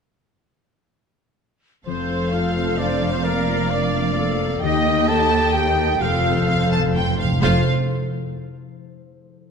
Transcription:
1.86 double bass section F1, cello section F2, harp F3, french horn section C4, viola section A4 C5, clarinet A4, flute section C5, trumpet C5, violin section C5 F5
2.10 harp F4
2.32 french horn section F4, flute section F5, violin section F5, trumpet F5
2.56 harp F5
2.78 french horn section D4, clarinet C5, flute section D5, trumpet D5, violin section D5, harp A5
3.12 french horn section C4, flute section C5, trumpet C5, violin section C5
3.23 harp F3, viola section A#3 D5, french horn section A#3, flute section A#4, trumpet A#4, violin section A#4, clarinet D5
3.47 harp F4
3.69 french horn section D4, clarinet A#4, flute section D5, trumpet D5, violin section D5
3.94 harp F5
4.17 clarinet A4, harp D6
4.62 double bass section D#2, cello section D#2, harp D#3, french horn section D#4, clarinet G4, flute section D#5, viola section D#5, violin section D#5 G5, trumpet D#5
4.86 harp A#3
5.08 french horn section A4, harp D#5, violin section A5, trumpet A5, flute section A5
5.32 harp A#4
5.54 french horn section G4, flute section G5, trumpet G5, violin section G5
5.78 harp A#4
6.01 double bass section F1, cello section F2, timpani F2, harp F3, french horn section F4, clarinet A4, viola section A4 C5, flute section F5, violin section F5, trumpet F5
6.10 timpani F2
6.18 timpani F2
6.25 timpani F2, harp F4
6.33 timpani F2
6.40 timpani F2
6.47 timpani F2, harp A4, violin section F5
6.55 timpani F2
6.63 timpani F2
6.71 timpani F2, harp F5, violin section A5
6.79 timpani F2
6.85 timpani F2
6.94 timpani F2, violin section G5, harp C6
7.00 timpani F2
7.08 timpani F2
7.16 timpani F2
7.20 violin section F5
7.24 timpani F2
7.32 timpani F2
7.38 double bass section F1, harp F3 A3, french horn section F4, flute section F5, violin section F5
7.42 cello section F2, timpani F2, viola section A3 C5, harp F4 C5, trumpet F4, violin section F5
7.47 harp F5

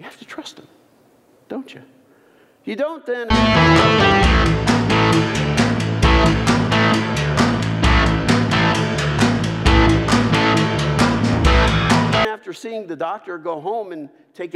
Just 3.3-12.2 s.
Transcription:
Already playing: picked electric bass A2, distorted electric guitar A3 A4
3.33 snare
3.52 picked electric bass E2, distorted electric guitar E3 E4, high tom
3.67 high tom
3.75 picked electric bass A2, distorted electric guitar A3 A4, clap, mid tom
3.98 picked electric bass G2, distorted electric guitar G3 G4, floor tom
4.12 floor tom
4.22 picked electric bass A1, distorted electric guitar A2 E3 A3, kick, ride
4.43 picked electric bass A1, ride
4.67 picked electric bass A1, snare, clap, ride
4.90 picked electric bass A1, distorted electric guitar A2 E3 A3, ride
5.12 picked electric bass A2, ride
5.35 picked electric bass D2, ride
5.57 picked electric bass A1, snare, clap, ride
5.78 picked electric bass A1, ride
6.02 picked electric bass A1, distorted electric guitar A2 E3 A3, kick, ride
6.24 picked electric bass A1, ride
6.46 picked electric bass A1, snare, clap, ride
6.68 picked electric bass A1, distorted electric guitar A2 E3 A3, ride
6.92 picked electric bass A2, ride
7.14 picked electric bass D2, ride
7.37 picked electric bass A1, snare, clap, ride
7.59 picked electric bass A1, ride
7.83 picked electric bass A1, distorted electric guitar A2 E3 A3, kick, ride
8.04 picked electric bass A1, ride
8.27 picked electric bass A1, snare, clap, ride
8.49 picked electric bass A1, distorted electric guitar A2 E3, ride
8.53 distorted electric guitar A3
8.71 picked electric bass A2, ride
8.94 picked electric bass D2, ride
9.17 picked electric bass A1, clap, ride
9.22 snare
9.39 picked electric bass A1
9.44 ride
9.65 picked electric bass A1, distorted electric guitar A2 E3 A3, kick, ride
9.86 picked electric bass A1, ride
10.07 picked electric bass A1, clap
10.12 snare, ride
10.30 picked electric bass A1, distorted electric guitar A2 E3
10.34 distorted electric guitar A3, ride
10.52 picked electric bass A2
10.57 ride
10.75 picked electric bass D2
10.79 ride
10.97 picked electric bass A1, snare, clap, ride
11.20 picked electric bass A1, snare
11.33 floor tom
11.44 picked electric bass A1, distorted electric guitar A2 E3 A3, kick, ride, crash
11.65 picked electric bass A1, ride
11.87 picked electric bass A1, snare, clap, ride
12.11 picked electric bass A1, distorted electric guitar A2 E3 A3, ride

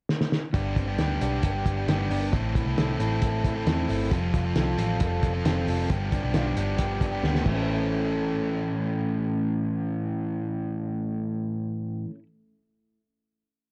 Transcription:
0.10 snare
0.21 snare
0.32 snare
0.54 picked electric bass G1, overdriven electric guitar G2 D3 G3 B3 D4 G4, kick, closed hi-hat
0.76 picked electric bass G1, clean electric guitar C4, kick, closed hi-hat
0.88 overdriven electric guitar G3 B3 D4 G4
0.98 picked electric bass D2, clean electric guitar G4, snare, closed hi-hat
1.21 picked electric bass B1, overdriven electric guitar G3 B3 D4 G4, closed hi-hat
1.43 picked electric bass G1, clean electric guitar G4, kick, closed hi-hat
1.65 picked electric bass G1, clean electric guitar D4, kick, closed hi-hat
1.77 overdriven electric guitar G3 B3 D4 G4
1.88 picked electric bass G1, overdriven electric guitar G3 B3 D4 G4, snare, closed hi-hat
2.09 picked electric bass G1, overdriven electric guitar G3 B3 D4 G4, open hi-hat
2.32 picked electric bass A1, overdriven electric guitar A2 E3 A3 C4 E4 A4, kick, closed hi-hat
2.55 clean electric guitar E4, kick, closed hi-hat
2.65 picked electric bass C2, overdriven electric guitar A3 C4 E4 A4
2.77 picked electric bass C2, clean electric guitar A4, snare, closed hi-hat
2.99 picked electric bass A1, overdriven electric guitar A3 C4 E4 A4, closed hi-hat
3.22 clean electric guitar A4, kick, closed hi-hat
3.44 clean electric guitar E4, kick, closed hi-hat
3.55 overdriven electric guitar A3 C4 E4 A4
3.66 picked electric bass E2, overdriven electric guitar A3 C4 E4 A4, snare, closed hi-hat
3.89 picked electric bass G1, overdriven electric guitar A3 C4 E4 A4, open hi-hat
4.11 picked electric bass F1, overdriven electric guitar F3 G3 C4 F4 A4, kick, closed hi-hat
4.34 picked electric bass F1, clean electric guitar F4, kick, closed hi-hat
4.45 overdriven electric guitar C4 F4 A4
4.56 picked electric bass C2, clean electric guitar A4, snare, closed hi-hat
4.78 picked electric bass A1, overdriven electric guitar G3 C4 F4 A4, closed hi-hat
5.00 picked electric bass F1, clean electric guitar A4, kick, closed hi-hat
5.23 picked electric bass F1, clean electric guitar F4, kick, closed hi-hat
5.34 overdriven electric guitar C4 F4 A4
5.45 picked electric bass F1, overdriven electric guitar G3 C4 F4 A4, snare, closed hi-hat
5.68 picked electric bass F1, overdriven electric guitar G3 C4 F4 A4, open hi-hat
5.89 picked electric bass G1, overdriven electric guitar G2 D3 F3 B3 D4 G4, kick, closed hi-hat
6.12 clean electric guitar D4, kick, closed hi-hat
6.23 picked electric bass B1, overdriven electric guitar F3 B3 D4 G4
6.34 picked electric bass B1, clean electric guitar F4, snare, closed hi-hat
6.47 clean electric guitar G4
6.56 picked electric bass G1, overdriven electric guitar F3 B3 D4 G4, closed hi-hat
6.79 clean electric guitar G4, kick, closed hi-hat
7.01 clean electric guitar D4, kick, closed hi-hat
7.12 overdriven electric guitar F3 B3 D4 G4
7.24 picked electric bass D2, overdriven electric guitar F3 B3 D4 G4, snare
7.35 snare
7.40 overdriven electric guitar A2
7.45 picked electric bass A1, overdriven electric guitar E3, kick, crash
7.50 overdriven electric guitar A3, clean electric guitar E4
7.54 overdriven electric guitar C#4, clean electric guitar A4
7.58 overdriven electric guitar E4 A4

